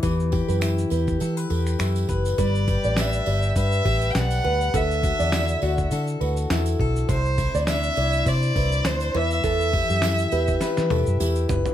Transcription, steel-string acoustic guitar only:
X:1
M:4/4
L:1/16
Q:"Swing 16ths" 1/4=102
K:Em
V:1 name="Steel-string acoustic guitar"
E,2 G2 E2 G2 A B G2 E2 B2 | G,2 G2 D2 G2 B2 G2 D2 B2 | D,2 F2 E2 F2 A2 F2 E2 A2 | C,2 E2 D2 E2 c2 E2 D2 E,2 |
E,2 G2 E2 G2 B2 G2 E2 B2 |]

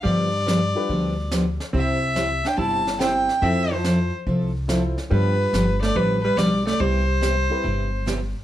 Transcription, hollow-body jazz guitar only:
X:1
M:4/4
L:1/8
Q:"Swing" 1/4=142
K:C
V:1 name="Hollow-body jazz guitar" clef=bass
G,6 z2 | C3 D E2 C2 | C F,2 z4 z | G,3 A, G, G, G, A, |
G,6 z2 |]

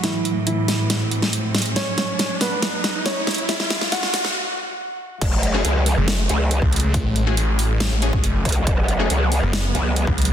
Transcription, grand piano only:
X:1
M:4/4
L:1/16
Q:1/4=139
K:F#m
V:1 name="Grand piano"
[E,E]3 z [E,E]12 | [Cc]6 [B,B]6 [Cc]3 z | [Ee]3 z [Ff]12 | z16 |
z16 | z16 |]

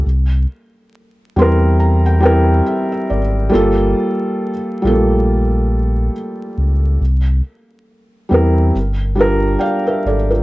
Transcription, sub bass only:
X:1
M:4/4
L:1/8
Q:"Swing 16ths" 1/4=69
K:Gdor
V:1 name="Sub bass" clef=bass
C,, z2 E,,3 z _A,,, | G,,, z2 B,,,3 z ^C,, | C,, z2 E,, G,,,2 z _A,,, |]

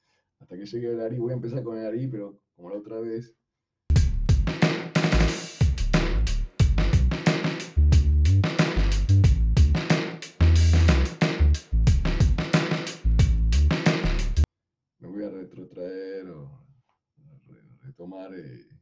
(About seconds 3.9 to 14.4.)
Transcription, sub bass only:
X:1
M:4/4
L:1/16
Q:1/4=91
K:Gmix
V:1 name="Sub bass" clef=bass
D,,,2 G,,, z4 A,,, z3 D,,,2 A,,, D,,, z | G,,,2 B,,, z4 D,,3 G,, z2 G,,,2 G,, | A,,,2 D,, z4 E,,3 C,, z2 D,, z A,,, | D,,,2 G,,, z4 A,,,3 D,, z2 D,,,2 D,, |]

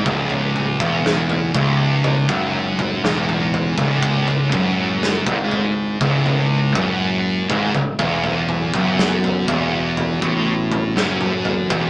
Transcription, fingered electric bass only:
X:1
M:4/4
L:1/16
Q:1/4=60
K:C#m
V:1 name="Fingered electric bass" clef=bass
C,,,3 E,,,3 C,,,3 F,,,3 E,,,3 C,,,- | C,,,2 F,,,3 G,,,3 C,,,3 F,,,3 G,,, C,,, | E,,,3 F,,,3 E,,,3 A,,,3 F,,,3 E,,, |]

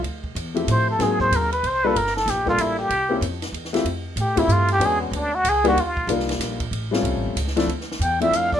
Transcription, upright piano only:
X:1
M:3/4
L:1/8
Q:"Swing" 1/4=188
K:Dm
V:1 name="Upright piano"
z3 [F,A,CEG]3 | [^F,^A,^B,^D^G]3 z2 [=G,A,=D=F=A] | z3 [G,B,DFA]3 | z [B,C_DEG] z3 [A,CEFG] |
z3 [A,CEFG]3 | [^G,=B,^CD^F]3 z2 [=G,_B,D_EG] | z2 [G,B,D_EF]3 z | z [G,A,^B,^C^E]3 z [^E,A,B,D=E] |
z3 [F,A,CDE]3 |]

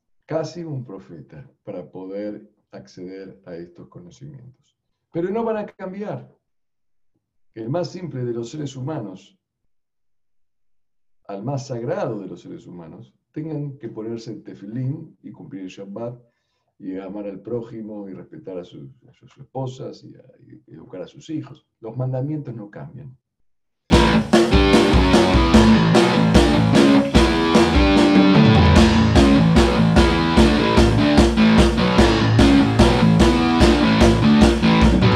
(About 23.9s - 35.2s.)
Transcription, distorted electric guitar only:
X:1
M:4/4
L:1/8
Q:1/4=149
K:Amix
V:1 name="Distorted electric guitar" clef=bass
[A,,E,A,] z2 [G,DG]2 [F,CF]2 [E,B,E] | [A,,E,A,] [A,,E,] [B,,F,B,] [A,,E,] [D,A,D] [A,,E,] [C,^G,C] z | [E,B,E]3 [G,DG]3 [A,EA] [A,,E,A,] | [K:A] [A,,E,A,] [A,,E,] [C,G,C] [A,,E,] [B,,F,B,] [A,,E,] [E,B,E]2 |
[D,A,D] [A,,E,A,] [A,,E,] [D,A,D] z [A,,E,A,] z [B,,F,B,] | [A,,E,A,] [A,,E,] [C,G,C] [A,,E,] [B,,F,B,] [A,,E,] [E,B,E]2 | [D,A,D] [A,,E,A,] [A,,E,] [D,A,D] z [A,,E,A,] z [B,,F,B,] |]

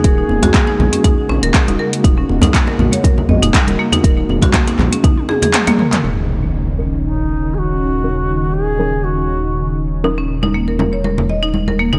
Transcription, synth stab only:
X:1
M:4/4
L:1/8
Q:"Swing 16ths" 1/4=120
K:Ebm
V:1 name="Synth stab"
z8 | z8 | z8 | [G,DEFB]3 [F,G,DEB]4- [F,G,DEB] |
[F,G,DEB]3 [F,G,DEB]4- [F,G,DEB] | [G,DEFB]3 [G,DEFB]4- [G,DEFB] |]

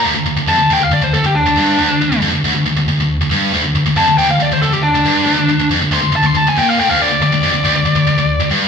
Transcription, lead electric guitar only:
X:1
M:4/4
L:1/16
Q:1/4=138
K:Dm
V:1 name="Lead electric guitar"
z4 a2 g f d c A G D4- | D4 z12 | z4 a2 g f d c A G D4- | D4 z2 c'2 a c' a ^g =g f g f |
d2 d12 z2 |]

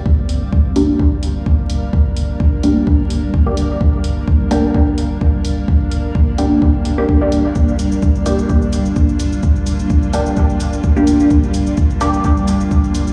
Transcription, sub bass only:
X:1
M:4/4
L:1/8
Q:"Swing 16ths" 1/4=128
K:Gm
V:1 name="Sub bass" clef=bass
z G,,, z G,,, z G,,, z G,,, | z G,,, z G,,, z G,,, z G,,, | z G,,, z G,,, z G,,, z G,,, | z G,,, z G,,, z G,,, z G,,, |
z G,,, z G,,, z G,,, z G,,, | z G,,, z G,,, z G,,, z G,,, | z G,,, z G,,, z G,,, z G,,, |]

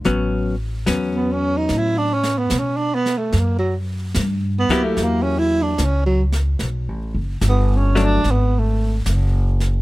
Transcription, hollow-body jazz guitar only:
X:1
M:4/4
L:1/8
Q:"Swing" 1/4=73
K:A
V:1 name="Hollow-body jazz guitar"
[F,B,C] z [F,B,C]3 z3 | z3 [F,^A,E=G]3 z2 | z3 [F,A,D] z4 |]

